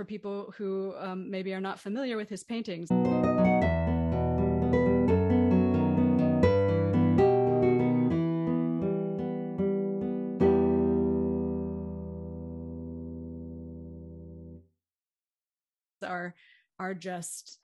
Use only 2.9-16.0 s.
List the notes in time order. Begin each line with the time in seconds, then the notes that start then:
Already playing: B2 F#3 B3 D#4 B4
3.05 C5
3.11 D#4
3.23 D#5
3.38 F#3
3.44 F#5
3.61 E2 E5
3.87 B3
4.12 B2
4.38 G3
4.62 B3
4.73 B4
4.86 G3
5.08 F#2 A4
5.30 B3
5.51 F#3
5.74 D#3
5.97 B3
6.19 D#3
6.43 G2 B4
6.68 E3
6.93 E3 B3
7.18 B2 G4
7.47 D#3
7.62 F#4
7.79 D#3 B3
8.10 E3 E4
8.47 B3
8.81 G3
9.18 B3
9.58 G3
10.01 B3
10.40 E2 G3 B3 E4 G4